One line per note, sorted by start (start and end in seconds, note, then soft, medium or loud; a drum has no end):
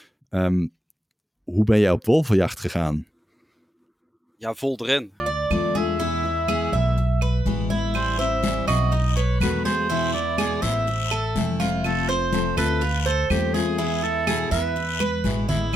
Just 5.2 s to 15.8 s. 5.20 5.47 D2 medium
5.20 5.52 D5 loud
5.26 5.74 D5 medium
5.26 high conga soft
5.50 6.66 E2 medium
5.50 5.74 D3 medium
5.50 5.75 A3 medium
5.50 5.75 D4 medium
5.50 5.74 F4 medium
5.50 5.79 D5 medium
5.50 high conga medium
5.50 claves medium
5.75 6.00 A3 soft
5.75 5.99 D4 soft
5.75 5.99 F4 medium
5.75 5.99 G#4 medium
5.75 7.47 E5 loud
5.75 high conga medium
5.99 6.23 B2 medium
5.99 6.23 E3 medium
5.99 6.24 G#3 medium
5.99 6.24 B3 medium
5.99 6.47 E4 medium
5.99 6.22 E4 medium
5.99 high conga soft
6.24 6.48 G#3 soft
6.24 6.48 B3 soft
6.24 6.47 E4 soft
6.24 high conga soft
6.48 6.72 B2 medium
6.48 6.72 E3 medium
6.48 6.72 G#3 medium
6.48 6.72 B3 medium
6.48 6.72 E4 medium
6.48 6.72 G#4 medium
6.48 high conga medium
6.48 claves medium
6.72 7.42 B1 medium
6.72 6.97 G#3 soft
6.72 6.97 B3 soft
6.72 6.96 E4 soft
6.72 7.20 E5 medium
6.72 high conga soft
6.97 muted steel-string acoustic guitar stroke medium
6.97 high conga soft
7.21 7.69 B4 medium
7.21 high conga soft
7.21 claves medium
7.45 8.61 A1 medium
7.45 7.69 B2 medium
7.45 7.69 E3 medium
7.45 7.70 G#3 medium
7.45 7.70 B3 medium
7.45 7.69 E4 medium
7.45 high conga medium
7.70 7.94 G#3 soft
7.70 7.94 B3 soft
7.70 7.94 E4 soft
7.70 8.18 E4 medium
7.70 high conga medium
7.94 8.18 E3 medium
7.94 8.18 G3 medium
7.94 8.19 C4 medium
7.94 8.18 E4 medium
7.94 8.18 C5 loud
7.94 long guiro medium
7.94 claves medium
8.19 8.42 G3 soft
8.19 8.43 C4 soft
8.19 8.42 E4 soft
8.19 8.66 C5 medium
8.19 8.64 E5 loud
8.19 high conga soft
8.43 8.67 E3 medium
8.43 8.67 G3 medium
8.43 8.67 C4 medium
8.43 8.67 E4 medium
8.43 high conga loud
8.43 short guiro medium
8.67 9.37 B1 medium
8.67 8.92 G3 soft
8.67 8.92 C4 soft
8.67 8.91 E4 soft
8.67 8.91 F#4 medium
8.67 9.13 D#5 loud
8.67 high conga soft
8.67 short guiro medium
8.67 claves medium
8.92 9.16 D#4 medium
8.92 muted steel-string acoustic guitar stroke medium
8.92 high conga soft
8.92 long guiro medium
9.16 9.64 B4 medium
9.16 9.39 C#5 medium
9.16 high conga soft
9.40 10.56 E2 medium
9.40 9.64 B2 medium
9.40 9.65 D#3 medium
9.40 9.65 A3 medium
9.40 9.65 B3 medium
9.40 9.64 F#4 medium
9.40 9.63 B4 medium
9.40 high conga medium
9.40 short guiro medium
9.40 claves medium
9.65 9.90 A3 soft
9.65 9.89 B3 soft
9.65 9.89 F#4 medium
9.65 9.89 G#4 medium
9.65 10.10 C5 loud
9.65 high conga medium
9.65 short guiro medium
9.89 10.13 B2 medium
9.89 10.13 E3 medium
9.89 10.14 G#3 medium
9.89 10.14 B3 medium
9.89 10.37 E4 medium
9.89 10.14 E4 medium
9.89 high conga soft
9.89 long guiro medium
10.13 10.39 G#3 soft
10.13 10.38 B3 soft
10.13 10.38 E4 soft
10.13 10.64 D5 medium
10.13 high conga soft
10.38 10.62 B2 medium
10.38 10.62 E3 medium
10.38 10.63 G#3 medium
10.38 10.63 B3 medium
10.38 10.62 E4 medium
10.38 10.62 G#4 medium
10.38 high conga medium
10.38 short guiro medium
10.38 claves medium
10.62 11.31 A1 medium
10.62 10.87 G#3 soft
10.62 10.87 B3 soft
10.62 10.86 E4 soft
10.62 11.10 C5 medium
10.62 11.60 E5 loud
10.62 high conga soft
10.62 short guiro medium
10.87 muted steel-string acoustic guitar stroke medium
10.87 high conga soft
10.87 long guiro medium
11.11 11.58 A4 medium
11.11 high conga soft
11.11 claves medium
11.35 12.51 F1 medium
11.35 11.59 E3 medium
11.35 11.59 A3 medium
11.35 11.60 C4 medium
11.35 11.59 E4 medium
11.35 high conga medium
11.35 short guiro medium
11.60 11.84 A3 soft
11.60 11.84 C4 soft
11.60 11.83 E4 medium
11.60 12.07 F4 medium
11.60 high conga medium
11.60 short guiro medium
11.84 12.08 C3 medium
11.84 12.08 F3 medium
11.84 12.08 A3 medium
11.84 12.08 C4 medium
11.84 12.07 F4 medium
11.84 12.11 A4 medium
11.84 high conga soft
11.84 long guiro medium
11.84 claves medium
12.08 12.32 A3 soft
12.08 12.32 C4 soft
12.08 12.32 F4 soft
12.08 12.56 C5 medium
12.08 12.57 C5 loud
12.08 high conga soft
12.32 12.56 C3 medium
12.32 12.56 F3 medium
12.32 12.57 A3 medium
12.32 12.57 C4 medium
12.32 12.56 F4 medium
12.32 high conga loud
12.32 short guiro medium
12.57 13.26 D2 medium
12.57 12.80 A3 soft
12.57 12.81 C4 soft
12.57 12.80 F4 soft
12.57 12.81 A4 medium
12.57 12.97 B4 loud
12.57 high conga soft
12.57 short guiro medium
12.57 claves medium
12.81 13.05 F4 medium
12.81 muted steel-string acoustic guitar stroke medium
12.81 high conga soft
12.81 long guiro medium
13.01 13.08 B4 medium
13.06 13.30 A4 medium
13.06 13.53 C5 medium
13.06 high conga soft
13.30 14.45 E2 medium
13.30 13.53 D3 medium
13.30 13.54 A3 medium
13.30 13.54 C4 medium
13.30 13.53 F4 medium
13.30 13.56 G4 medium
13.30 high conga medium
13.30 short guiro medium
13.30 claves medium
13.54 13.79 A3 soft
13.54 13.78 C4 soft
13.54 13.78 F4 medium
13.54 14.04 G#4 loud
13.54 13.78 G#4 medium
13.54 high conga medium
13.54 short guiro medium
13.78 14.02 B2 medium
13.78 14.02 E3 medium
13.78 14.02 G#3 medium
13.78 14.02 B3 medium
13.78 14.26 E4 medium
13.78 14.01 E4 medium
13.78 high conga soft
13.78 long guiro medium
14.02 14.27 G#3 soft
14.02 14.27 B3 soft
14.02 14.26 E4 soft
14.02 14.51 A4 loud
14.02 high conga soft
14.27 14.51 B2 medium
14.27 14.51 E3 medium
14.27 14.51 G#3 medium
14.27 14.51 B3 medium
14.27 14.50 E4 medium
14.27 14.51 G#4 medium
14.27 high conga medium
14.27 short guiro medium
14.27 claves medium
14.51 15.20 E2 medium
14.51 14.75 G#3 soft
14.51 14.75 B3 soft
14.51 14.75 E4 medium
14.51 15.45 B4 medium
14.51 14.99 E5 medium
14.51 high conga soft
14.51 short guiro medium
14.76 muted steel-string acoustic guitar stroke medium
14.76 high conga soft
14.76 long guiro medium
15.00 15.47 B4 medium
15.00 high conga medium
15.00 claves medium
15.24 15.76 A1 medium
15.24 15.48 B2 medium
15.24 15.48 E3 medium
15.24 15.48 G#3 medium
15.24 15.48 B3 medium
15.24 15.47 E4 medium
15.24 high conga medium
15.24 short guiro medium
15.48 15.73 G#3 soft
15.48 15.72 B3 soft
15.48 15.72 E4 medium
15.48 15.76 E4 medium
15.48 low conga medium
15.48 short guiro medium
15.73 15.76 E3 medium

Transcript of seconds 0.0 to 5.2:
Um, hoe ben jij op wolvenjacht gegaan? Ja, vol erin.